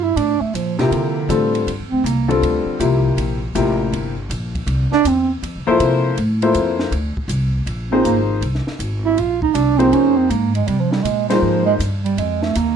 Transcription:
Already playing: G2
0.03 E4
0.16 A2 D4, ride
0.41 A3, muted upright bass stroke
0.54 A#2 F3, hi-hat pedal, ride
0.79 C3 F3 A#3 E4 G4, snare, ride
0.91 C3 D3, ride
1.29 A2 D3 G3 C4 F4 A4, hi-hat pedal, ride
1.55 ride
1.67 G2, ride
1.79 F2
1.91 D2 C4
2.04 C2 A#3, hi-hat pedal, ride
2.28 D3 G3 C4 F4 A4, ride
2.42 D2, ride
2.66 muted upright bass stroke
2.80 C2 C3 F3 A#3 E4 G4, hi-hat pedal, ride
3.17 A#1, ride
3.55 A1 C3 F3 A#3 E4 G4, hi-hat pedal, ride
3.92 G1, ride
4.30 A#1, hi-hat pedal, ride
4.55 kick, ride
4.67 C2, ride
4.92 D4, muted upright bass stroke, snare
5.05 E2 C4, hi-hat pedal, ride
5.43 F2, ride
5.56 C2
5.67 A1 F3 A#3 E4 A4 C5
5.80 C3, hi-hat pedal, ride
6.17 A2, ride
6.42 F3 A#3 E4 A4 C5, ride
6.54 F2, hi-hat pedal, ride
6.79 snare
6.92 D2, ride
7.17 kick
7.28 C2, hi-hat pedal, ride
7.66 A#1, ride
7.92 F3 A#3 C4 D#4 G#4 C5
8.04 G#1 A#3, hi-hat pedal, ride
8.41 C2, ride
8.55 snare
8.67 muted upright bass stroke, snare
8.79 G#1, hi-hat pedal, ride
9.05 E4
9.18 A#1 F4, ride
9.42 D#4, kick
9.54 C2 D4, hi-hat pedal, ride
9.78 F3 A#3 C4 D#4 G#4 C5, ride
9.92 F2 C#4, ride
10.18 C4
10.30 G#2 A#3, hi-hat pedal, ride
10.55 G#3, ride
10.67 C3 G3, ride
10.80 F3
10.92 G3, snare
11.04 A#2 G#3, hi-hat pedal, ride
11.28 F3 G3 A#3 D#4 G#4 C5, snare, ride
11.42 G#2 F3
11.66 G#3
11.79 G2, hi-hat pedal, ride
12.04 G3, ride
12.17 F2 G#3, ride
12.42 A3, snare
12.55 D#2 A#3, hi-hat pedal, ride

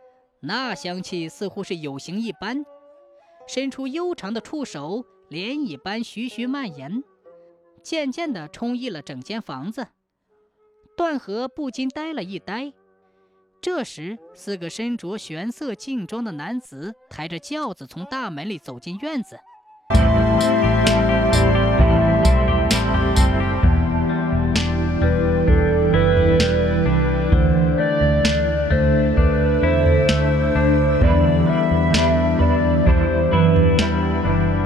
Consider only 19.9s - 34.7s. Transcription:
Already playing: D3 A3 C4 G4 A5 C6
19.93 A1 A2 E3 G3 C4 E4 G4 A4 E5, kick, floor tom, tambourine
20.17 G3
20.38 C4 E4 A4, tambourine
20.42 G3 C4
20.62 A1 G4
20.84 A1 G3 C4 E4, snare, tambourine
20.90 A4
21.09 G4
21.31 A1 C4 E4 A4 D5, floor tom, tambourine
21.35 G3 C4
21.55 G4
21.77 A1 A2 E3 G3 C4 E4 E5, kick, floor tom
21.82 A4
22.02 G3
22.23 B1 C4 E4 A4, kick, tambourine
22.29 G3
22.48 G4, floor tom
22.69 A1 G3 C4, snare, tambourine
22.73 E4 A4
22.94 G4, floor tom
23.15 F#1 C4 E4 A4, kick, tambourine
23.19 G3 C4
23.40 G4
23.63 E1 E2 E3 E4 D5 G5, kick, floor tom
24.09 G3
24.32 E1
24.55 E1 D4, snare
25.01 E1 G3 B4, floor tom
25.48 E1 D4 A4, kick, floor tom
25.93 F#1 E4 B4
26.17 floor tom
26.39 E1 G3, snare
26.86 C2 D4
27.32 D2 D3 D4 A4 C5 E5, kick, floor tom
27.78 A3 D5
28.01 D2
28.24 D2 D4, snare
28.70 D2 A3 C5, floor tom
29.16 D2 D4 B4, kick, floor tom
29.63 E2 E4 C5
29.86 floor tom
30.09 D2 A3, snare
30.55 D2 D4
31.00 E2 E3 G3 D4 E4 G4 D5, kick, floor tom
31.05 B4
31.46 G3 E4 B4 E5
31.52 D4
31.71 E2
31.92 E2 G3 D4, snare
31.96 E4 B4
32.39 E2 E4 B4 D5, floor tom
32.45 D4
32.86 E2 E3 G3 D4 E4 C5 F#5, kick, floor tom
33.31 F#2 E4 B4
33.38 D4
33.56 floor tom
33.77 E2 G3 D4, snare
33.81 E4 B4
34.24 F#1 D4 E4 B4
34.29 D4

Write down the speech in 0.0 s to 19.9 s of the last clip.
那香气似乎是有形一般，伸出悠长的触手，涟漪般徐徐蔓延，渐渐地充溢了整间房子。段和不禁呆了一呆。这时，四个身着玄色劲装的男子抬着轿子从大门里走进院子。